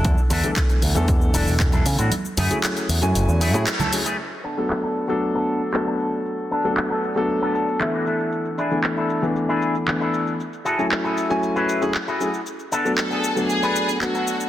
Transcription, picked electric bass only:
0.05 0.15 E2 medium
0.30 0.41 E2 loud
0.82 0.93 D2 loud
0.95 1.30 E2 medium
1.34 1.44 E1 loud
1.47 1.81 E1 loud
1.86 1.96 C#3 loud
1.99 2.09 A2 loud
2.38 2.48 F#2 loud
2.89 2.99 E2 loud
3.03 3.12 F#2 loud
3.15 3.25 F#1 medium
3.28 3.54 E2 loud
3.54 3.64 A2 medium

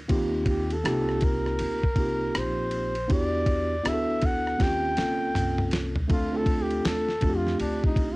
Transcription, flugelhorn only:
0.49 0.74 G4 medium
0.73 1.25 A4 medium
1.24 2.40 A#4 medium
2.38 3.12 C5 medium
3.13 3.90 D5 medium
3.88 4.27 E5 medium
4.26 4.64 F#5 medium
4.63 5.74 G5 loud
6.13 6.39 F4 medium
6.37 6.64 A4 medium
6.62 6.89 G4 medium
6.87 7.38 A4 loud
7.36 7.60 F4 medium
7.61 7.84 D4 medium
7.86 8.14 D#4 medium
8.12 8.16 F4 medium

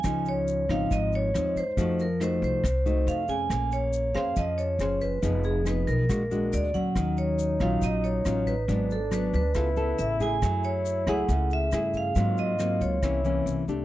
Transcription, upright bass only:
0.04 0.65 C#2 medium
0.69 0.89 G#1 medium
0.91 1.31 G#1 medium
1.35 1.75 D#2 medium
1.77 2.38 F2 medium
2.42 2.62 C2 loud
2.64 3.04 C2 medium
3.07 3.47 F2 medium
3.50 4.11 A#1 medium
4.15 4.35 F2 medium
4.37 4.77 F2 medium
4.79 5.19 F#1 medium
5.22 5.84 F1 medium
5.88 6.09 B1 medium
6.09 6.50 A#1 medium
6.53 6.93 D2 medium
6.96 7.57 D#2 medium
7.60 7.81 A#1 medium
7.82 8.22 A#1 medium
8.26 8.66 A1 medium
8.68 9.30 G#1 loud
9.34 9.55 D2 medium
9.55 9.96 C#2 medium
9.99 10.39 A1 medium
10.42 11.04 F#2 medium
11.07 11.27 C#2 medium
11.29 11.69 C#2 medium
11.72 12.13 G2 medium
12.16 12.77 G#2 medium
12.81 13.02 C#2 medium
13.02 13.43 C2 medium
13.46 13.85 C2 medium

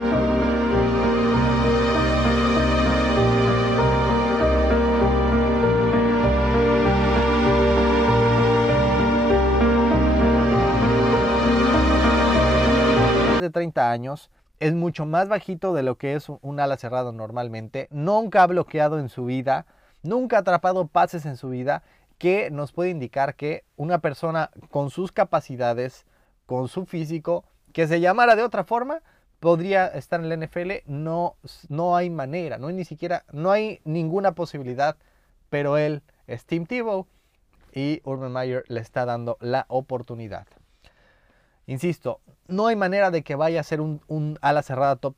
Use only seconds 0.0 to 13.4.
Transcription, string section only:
0.00 5.84 C4 medium
0.00 9.61 G4 medium
0.00 1.77 A#4 medium
0.36 6.66 D5 medium
0.78 4.70 D#5 medium
4.71 9.61 G3 medium
5.22 9.61 D4 medium
6.04 11.46 A#4 medium
9.60 13.40 C4 medium
9.93 13.40 G4 medium
10.09 13.40 D5 medium
10.36 13.40 D#5 medium

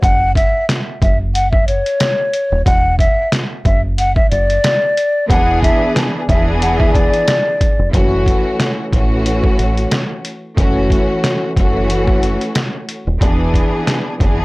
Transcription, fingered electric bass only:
0.03 0.43 F#1 loud
1.02 1.82 F#1 medium
2.52 2.63 D#1 medium
2.66 3.07 E1 loud
3.66 4.17 F#1 loud
4.32 4.57 F#1 medium
5.30 5.70 E1 loud
6.29 7.09 E1 medium
7.79 7.91 F1 medium
7.94 8.34 F#1 loud
8.93 9.45 A1 medium
9.59 9.85 A1 medium
10.58 10.98 F#1 loud
11.57 12.37 F#1 medium
13.07 13.18 D#1 medium
13.22 13.62 E1 loud
14.21 14.44 F#1 loud

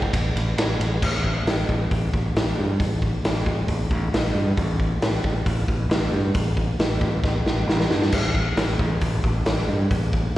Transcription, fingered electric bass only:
0.13 0.32 A1 medium
0.36 0.54 A1 medium
0.57 0.76 A1 medium
0.80 0.98 A1 medium
1.03 1.37 A1 medium
1.45 1.63 A1 medium
1.69 1.86 A1 medium
1.91 2.08 A1 medium
2.14 2.31 A1 medium
2.36 2.53 A1 medium
2.59 2.76 G2 medium
2.80 3.14 A1 medium
3.24 3.41 A1 medium
3.47 3.64 A1 medium
3.69 3.86 A1 medium
3.91 4.08 A1 medium
4.13 4.30 A1 medium
4.34 4.52 G2 medium
4.57 4.92 A1 medium
5.03 5.19 A1 medium
5.24 5.41 A1 medium
5.46 5.63 A1 medium
5.68 5.85 A1 medium
5.89 6.07 A1 medium
6.11 6.29 G2 medium
6.35 6.69 A1 medium
6.79 6.97 A1 medium
7.01 7.19 A1 loud
7.24 7.41 A1 medium
7.46 7.63 A1 medium
7.67 7.85 A1 medium
7.90 8.08 G2 medium
8.13 8.47 A1 medium
8.57 8.75 A1 medium
8.79 8.97 A1 medium
9.01 9.19 A1 loud
9.24 9.41 A1 medium
9.45 9.63 A1 medium
9.68 9.86 G2 medium
9.91 10.25 A1 loud

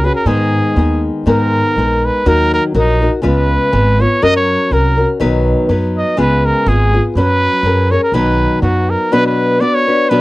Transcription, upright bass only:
0.26 0.58 G#2 medium
0.76 1.09 D#2 medium
1.26 1.59 G#2 medium
1.76 2.08 A#1 medium
2.26 2.58 D#2 medium
2.75 3.06 A#1 loud
3.24 3.56 C#2 medium
3.73 4.05 G#1 loud
4.23 4.54 F#2 medium
4.71 5.03 C2 medium
5.20 5.52 B1 medium
5.69 6.01 F#2 medium
6.18 6.50 C#2 medium
6.66 6.98 G#1 loud
7.15 7.47 F#2 medium
7.63 7.95 F#2 medium
8.12 8.45 B1 medium
8.62 8.95 F#2 medium

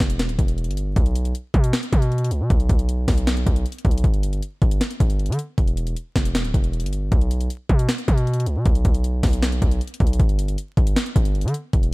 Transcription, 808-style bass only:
0.00 0.30 E1 loud
0.29 0.38 D1 loud
0.39 0.69 E1 loud
0.68 0.95 G1 loud
0.96 1.33 B1 loud
1.54 1.73 B2 loud
1.93 2.32 B2 loud
2.31 2.42 C#2 medium
2.41 2.50 B2 loud
2.50 2.69 B1 loud
2.69 3.06 B1 loud
3.08 3.45 B1 loud
3.46 3.65 B1 loud
3.85 4.03 B1 loud
4.04 4.41 G1 loud
4.62 4.80 G1 loud
5.00 5.31 G1 loud
5.29 5.38 D3 loud
5.58 5.95 E1 loud
6.16 6.46 E1 loud
6.44 6.54 D1 loud
6.54 6.84 E1 loud
6.83 7.10 G1 loud
7.12 7.49 B1 loud
7.69 7.88 B2 loud
8.08 8.48 B2 loud
8.46 8.58 C#2 loud
8.56 8.65 B2 loud
8.66 8.84 B1 loud
8.85 9.22 B1 loud
9.23 9.60 B1 loud
9.62 9.80 B1 loud
10.00 10.19 B1 loud
10.20 10.56 G1 loud
10.77 10.96 G1 loud
11.16 11.46 G1 loud
11.44 11.54 D3 loud
11.73 11.93 E1 loud

